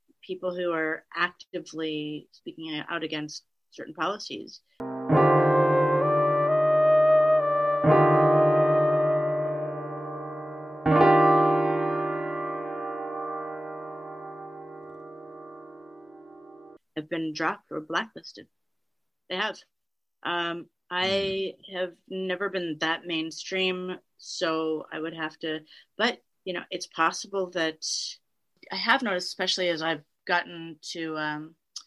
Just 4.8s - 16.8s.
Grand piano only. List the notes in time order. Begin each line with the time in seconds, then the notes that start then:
Already playing: C3 G#3 C4 E4 A#4
5.09 D3 D#3
5.14 F4 G4
7.84 D3 D#3
7.89 F4 G4
10.86 D#3
10.91 D4
10.96 F4
11.01 G4